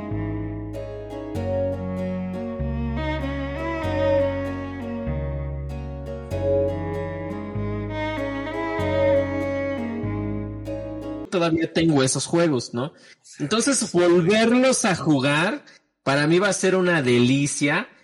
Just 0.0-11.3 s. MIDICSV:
0, 0, Header, 1, 4, 480
1, 0, Start_track
1, 0, Tempo, 619835
1, 1048, Time_signature, 4, 2, 24, 8
1, 8714, End_track
2, 0, Start_track
2, 0, Title_t, "Twelve-string acoustic guitar"
2, 0, Program_c, 0, 25
2, 0, Note_on_c, 0, 52, 36
2, 0, Note_on_c, 0, 61, 34
2, 0, Note_on_c, 0, 63, 42
2, 0, Note_on_c, 0, 68, 39
2, 558, Note_off_c, 0, 52, 0
2, 567, Note_off_c, 0, 68, 0
2, 567, Note_on_c, 0, 52, 53
2, 569, Note_off_c, 0, 61, 0
2, 570, Note_off_c, 0, 63, 0
2, 572, Note_on_c, 0, 61, 50
2, 578, Note_on_c, 0, 63, 60
2, 580, Note_on_c, 0, 68, 72
2, 843, Note_off_c, 0, 68, 0
2, 851, Note_off_c, 0, 52, 0
2, 851, Note_off_c, 0, 63, 0
2, 852, Note_on_c, 0, 68, 52
2, 853, Note_off_c, 0, 61, 0
2, 860, Note_on_c, 0, 63, 52
2, 865, Note_on_c, 0, 61, 46
2, 872, Note_on_c, 0, 52, 44
2, 1043, Note_off_c, 0, 61, 0
2, 1044, Note_on_c, 0, 42, 72
2, 1044, Note_on_c, 0, 49, 70
2, 1047, Note_off_c, 0, 52, 0
2, 1048, Note_off_c, 0, 68, 0
2, 1049, Note_off_c, 0, 63, 0
2, 1050, Note_on_c, 0, 54, 76
2, 1050, Note_on_c, 0, 58, 80
2, 1052, Note_on_c, 0, 61, 81
2, 1054, Note_on_c, 0, 66, 80
2, 1323, Note_off_c, 0, 66, 0
2, 1328, Note_off_c, 0, 42, 0
2, 1329, Note_off_c, 0, 49, 0
2, 1329, Note_off_c, 0, 61, 0
2, 1332, Note_off_c, 0, 54, 0
2, 1332, Note_off_c, 0, 58, 0
2, 1333, Note_on_c, 0, 66, 45
2, 1338, Note_on_c, 0, 61, 47
2, 1344, Note_on_c, 0, 58, 37
2, 1348, Note_on_c, 0, 54, 35
2, 1513, Note_off_c, 0, 54, 0
2, 1519, Note_off_c, 0, 58, 0
2, 1522, Note_on_c, 0, 54, 48
2, 1527, Note_off_c, 0, 61, 0
2, 1528, Note_off_c, 0, 66, 0
2, 1528, Note_on_c, 0, 58, 51
2, 1536, Note_on_c, 0, 61, 60
2, 1541, Note_on_c, 0, 66, 58
2, 1799, Note_off_c, 0, 66, 0
2, 1803, Note_off_c, 0, 61, 0
2, 1807, Note_off_c, 0, 54, 0
2, 1808, Note_on_c, 0, 66, 42
2, 1809, Note_off_c, 0, 58, 0
2, 1812, Note_on_c, 0, 61, 39
2, 1818, Note_on_c, 0, 58, 38
2, 1823, Note_on_c, 0, 54, 39
2, 2474, Note_off_c, 0, 54, 0
2, 2482, Note_off_c, 0, 58, 0
2, 2483, Note_on_c, 0, 54, 50
2, 2485, Note_off_c, 0, 66, 0
2, 2492, Note_on_c, 0, 58, 47
2, 2493, Note_off_c, 0, 61, 0
2, 2497, Note_on_c, 0, 61, 49
2, 2503, Note_on_c, 0, 66, 56
2, 2766, Note_off_c, 0, 66, 0
2, 2768, Note_off_c, 0, 54, 0
2, 2769, Note_off_c, 0, 61, 0
2, 2772, Note_off_c, 0, 58, 0
2, 2775, Note_on_c, 0, 66, 48
2, 2778, Note_on_c, 0, 61, 43
2, 2783, Note_on_c, 0, 58, 41
2, 2788, Note_on_c, 0, 54, 37
2, 2964, Note_off_c, 0, 54, 0
2, 2966, Note_off_c, 0, 58, 0
2, 2969, Note_off_c, 0, 66, 0
2, 2969, Note_on_c, 0, 42, 67
2, 2970, Note_off_c, 0, 61, 0
2, 2971, Note_on_c, 0, 49, 67
2, 2974, Note_on_c, 0, 54, 69
2, 2975, Note_on_c, 0, 58, 66
2, 2979, Note_on_c, 0, 66, 66
2, 2981, Note_on_c, 0, 61, 69
2, 3241, Note_off_c, 0, 66, 0
2, 3247, Note_off_c, 0, 61, 0
2, 3250, Note_off_c, 0, 42, 0
2, 3251, Note_on_c, 0, 66, 42
2, 3252, Note_off_c, 0, 49, 0
2, 3253, Note_off_c, 0, 54, 0
2, 3254, Note_off_c, 0, 58, 0
2, 3257, Note_on_c, 0, 61, 40
2, 3262, Note_on_c, 0, 58, 38
2, 3269, Note_on_c, 0, 54, 37
2, 3435, Note_off_c, 0, 54, 0
2, 3443, Note_off_c, 0, 58, 0
2, 3444, Note_on_c, 0, 54, 49
2, 3447, Note_off_c, 0, 66, 0
2, 3448, Note_off_c, 0, 61, 0
2, 3452, Note_on_c, 0, 58, 58
2, 3457, Note_on_c, 0, 61, 53
2, 3464, Note_on_c, 0, 66, 61
2, 3721, Note_off_c, 0, 66, 0
2, 3726, Note_off_c, 0, 61, 0
2, 3728, Note_off_c, 0, 54, 0
2, 3730, Note_on_c, 0, 66, 45
2, 3732, Note_off_c, 0, 58, 0
2, 3736, Note_on_c, 0, 61, 40
2, 3742, Note_on_c, 0, 58, 37
2, 3744, Note_on_c, 0, 54, 36
2, 4399, Note_off_c, 0, 54, 0
2, 4403, Note_off_c, 0, 58, 0
2, 4407, Note_off_c, 0, 66, 0
2, 4408, Note_on_c, 0, 54, 54
2, 4412, Note_on_c, 0, 58, 54
2, 4416, Note_off_c, 0, 61, 0
2, 4419, Note_on_c, 0, 61, 61
2, 4423, Note_on_c, 0, 66, 54
2, 4683, Note_off_c, 0, 66, 0
2, 4690, Note_off_c, 0, 54, 0
2, 4690, Note_off_c, 0, 61, 0
2, 4692, Note_on_c, 0, 66, 50
2, 4693, Note_off_c, 0, 58, 0
2, 4699, Note_on_c, 0, 61, 46
2, 4701, Note_on_c, 0, 58, 50
2, 4708, Note_on_c, 0, 54, 40
2, 4879, Note_off_c, 0, 61, 0
2, 4883, Note_on_c, 0, 42, 70
2, 4885, Note_off_c, 0, 54, 0
2, 4886, Note_off_c, 0, 58, 0
2, 4886, Note_on_c, 0, 49, 75
2, 4888, Note_off_c, 0, 66, 0
2, 4888, Note_on_c, 0, 52, 85
2, 4889, Note_on_c, 0, 61, 76
2, 4892, Note_on_c, 0, 68, 77
2, 4893, Note_on_c, 0, 63, 75
2, 5163, Note_off_c, 0, 68, 0
2, 5168, Note_off_c, 0, 42, 0
2, 5168, Note_off_c, 0, 63, 0
2, 5170, Note_off_c, 0, 49, 0
2, 5171, Note_off_c, 0, 52, 0
2, 5171, Note_off_c, 0, 61, 0
2, 5172, Note_on_c, 0, 68, 48
2, 5177, Note_on_c, 0, 63, 43
2, 5185, Note_on_c, 0, 61, 43
2, 5189, Note_on_c, 0, 52, 41
2, 5361, Note_off_c, 0, 52, 0
2, 5366, Note_off_c, 0, 61, 0
2, 5368, Note_off_c, 0, 68, 0
2, 5371, Note_off_c, 0, 63, 0
2, 5371, Note_on_c, 0, 52, 47
2, 5375, Note_on_c, 0, 61, 54
2, 5381, Note_on_c, 0, 63, 60
2, 5385, Note_on_c, 0, 68, 59
2, 5645, Note_off_c, 0, 68, 0
2, 5652, Note_off_c, 0, 52, 0
2, 5652, Note_off_c, 0, 63, 0
2, 5654, Note_on_c, 0, 68, 44
2, 5655, Note_off_c, 0, 61, 0
2, 5661, Note_on_c, 0, 63, 40
2, 5664, Note_on_c, 0, 61, 42
2, 5669, Note_on_c, 0, 52, 36
2, 6321, Note_off_c, 0, 52, 0
2, 6329, Note_off_c, 0, 63, 0
2, 6330, Note_on_c, 0, 52, 46
2, 6331, Note_off_c, 0, 68, 0
2, 6334, Note_off_c, 0, 61, 0
2, 6337, Note_on_c, 0, 61, 59
2, 6338, Note_on_c, 0, 63, 60
2, 6346, Note_on_c, 0, 68, 54
2, 6602, Note_off_c, 0, 68, 0
2, 6611, Note_on_c, 0, 68, 53
2, 6613, Note_off_c, 0, 52, 0
2, 6617, Note_off_c, 0, 61, 0
2, 6617, Note_off_c, 0, 63, 0
2, 6624, Note_on_c, 0, 61, 42
2, 6629, Note_on_c, 0, 52, 42
2, 6806, Note_off_c, 0, 52, 0
2, 6809, Note_off_c, 0, 68, 0
2, 6810, Note_off_c, 0, 61, 0
2, 6811, Note_on_c, 0, 42, 62
2, 6812, Note_on_c, 0, 49, 68
2, 6815, Note_on_c, 0, 52, 70
2, 6819, Note_on_c, 0, 61, 68
2, 6819, Note_on_c, 0, 63, 72
2, 6824, Note_on_c, 0, 68, 79
2, 7084, Note_off_c, 0, 68, 0
2, 7089, Note_off_c, 0, 63, 0
2, 7092, Note_off_c, 0, 61, 0
2, 7093, Note_on_c, 0, 68, 49
2, 7094, Note_off_c, 0, 42, 0
2, 7095, Note_off_c, 0, 49, 0
2, 7096, Note_off_c, 0, 52, 0
2, 7099, Note_on_c, 0, 63, 37
2, 7101, Note_on_c, 0, 61, 41
2, 7110, Note_on_c, 0, 52, 38
2, 7274, Note_off_c, 0, 52, 0
2, 7282, Note_off_c, 0, 61, 0
2, 7283, Note_on_c, 0, 52, 52
2, 7287, Note_off_c, 0, 63, 0
2, 7291, Note_off_c, 0, 68, 0
2, 7292, Note_on_c, 0, 61, 56
2, 7296, Note_on_c, 0, 63, 55
2, 7302, Note_on_c, 0, 68, 63
2, 7564, Note_off_c, 0, 68, 0
2, 7570, Note_off_c, 0, 63, 0
2, 7571, Note_off_c, 0, 52, 0
2, 7573, Note_on_c, 0, 68, 49
2, 7575, Note_off_c, 0, 61, 0
2, 7579, Note_on_c, 0, 63, 44
2, 7586, Note_on_c, 0, 61, 38
2, 7589, Note_on_c, 0, 52, 36
2, 8240, Note_off_c, 0, 52, 0
2, 8249, Note_on_c, 0, 52, 57
2, 8251, Note_off_c, 0, 63, 0
2, 8252, Note_off_c, 0, 68, 0
2, 8255, Note_off_c, 0, 61, 0
2, 8258, Note_on_c, 0, 61, 64
2, 8260, Note_on_c, 0, 63, 69
2, 8265, Note_on_c, 0, 68, 57
2, 8521, Note_off_c, 0, 68, 0
2, 8526, Note_off_c, 0, 63, 0
2, 8530, Note_on_c, 0, 68, 53
2, 8532, Note_off_c, 0, 61, 0
2, 8535, Note_off_c, 0, 52, 0
2, 8536, Note_on_c, 0, 63, 51
2, 8541, Note_on_c, 0, 61, 51
2, 8545, Note_on_c, 0, 52, 45
2, 8714, Note_off_c, 0, 52, 0
2, 8714, Note_off_c, 0, 61, 0
2, 8714, Note_off_c, 0, 63, 0
2, 8714, Note_off_c, 0, 68, 0
2, 8714, End_track
3, 0, Start_track
3, 0, Title_t, "Cello"
3, 0, Program_c, 1, 42
3, 0, Note_on_c, 1, 56, 73
3, 97, Note_off_c, 1, 56, 0
3, 102, Note_on_c, 1, 52, 59
3, 359, Note_off_c, 1, 52, 0
3, 1349, Note_on_c, 1, 54, 83
3, 1817, Note_on_c, 1, 58, 79
3, 1829, Note_off_c, 1, 54, 0
3, 1999, Note_off_c, 1, 58, 0
3, 2004, Note_on_c, 1, 58, 83
3, 2297, Note_on_c, 1, 63, 96
3, 2309, Note_off_c, 1, 58, 0
3, 2488, Note_off_c, 1, 63, 0
3, 2493, Note_on_c, 1, 61, 82
3, 2763, Note_on_c, 1, 64, 91
3, 2775, Note_off_c, 1, 61, 0
3, 2957, Note_on_c, 1, 63, 87
3, 2968, Note_off_c, 1, 64, 0
3, 3248, Note_on_c, 1, 61, 81
3, 3260, Note_off_c, 1, 63, 0
3, 3720, Note_on_c, 1, 58, 79
3, 3732, Note_off_c, 1, 61, 0
3, 3922, Note_on_c, 1, 51, 67
3, 3934, Note_off_c, 1, 58, 0
3, 4207, Note_off_c, 1, 51, 0
3, 5169, Note_on_c, 1, 52, 72
3, 5646, Note_on_c, 1, 56, 77
3, 5657, Note_off_c, 1, 52, 0
3, 5846, Note_off_c, 1, 56, 0
3, 5851, Note_on_c, 1, 56, 77
3, 6113, Note_off_c, 1, 56, 0
3, 6128, Note_on_c, 1, 63, 92
3, 6324, Note_on_c, 1, 61, 90
3, 6336, Note_off_c, 1, 63, 0
3, 6548, Note_on_c, 1, 63, 68
3, 6560, Note_off_c, 1, 61, 0
3, 6597, Note_on_c, 1, 64, 85
3, 6608, Note_off_c, 1, 63, 0
3, 6798, Note_on_c, 1, 63, 87
3, 6810, Note_off_c, 1, 64, 0
3, 7077, Note_on_c, 1, 61, 93
3, 7089, Note_off_c, 1, 63, 0
3, 7569, Note_on_c, 1, 58, 87
3, 7580, Note_off_c, 1, 61, 0
3, 7769, Note_off_c, 1, 58, 0
3, 7773, Note_on_c, 1, 56, 70
3, 8037, Note_off_c, 1, 56, 0
3, 8714, End_track
4, 0, Start_track
4, 0, Title_t, "Picked electric bass"
4, 0, Program_c, 2, 34
4, 85, Note_on_c, 2, 32, 82
4, 1015, Note_off_c, 2, 32, 0
4, 1044, Note_on_c, 2, 30, 81
4, 1973, Note_off_c, 2, 30, 0
4, 2009, Note_on_c, 2, 37, 92
4, 2936, Note_off_c, 2, 37, 0
4, 2971, Note_on_c, 2, 30, 79
4, 3897, Note_off_c, 2, 30, 0
4, 3924, Note_on_c, 2, 37, 83
4, 4855, Note_off_c, 2, 37, 0
4, 4888, Note_on_c, 2, 30, 76
4, 5818, Note_off_c, 2, 30, 0
4, 5847, Note_on_c, 2, 32, 86
4, 6779, Note_off_c, 2, 32, 0
4, 6805, Note_on_c, 2, 30, 81
4, 7739, Note_off_c, 2, 30, 0
4, 7769, Note_on_c, 2, 32, 87
4, 8702, Note_off_c, 2, 32, 0
4, 8714, End_track
0, 0, End_of_file